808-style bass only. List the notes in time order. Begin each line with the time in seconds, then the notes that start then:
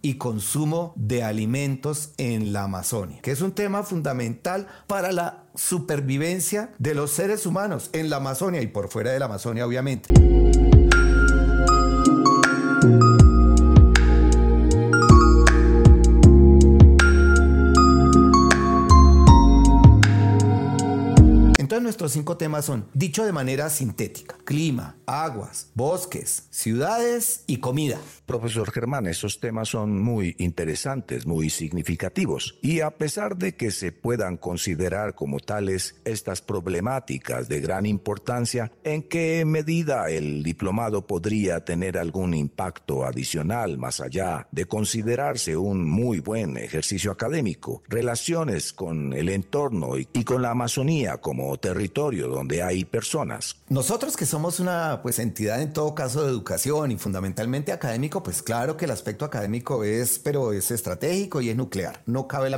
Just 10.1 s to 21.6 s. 10.16 G#1
10.73 G#1
12.82 A#2
13.19 A#1
13.58 C2
13.76 A#1
14.71 A#2
15.09 A#1
15.85 A#1
16.23 C#2
16.80 C#2
18.89 C#2
19.27 G#1
19.84 G#2
21.17 G#1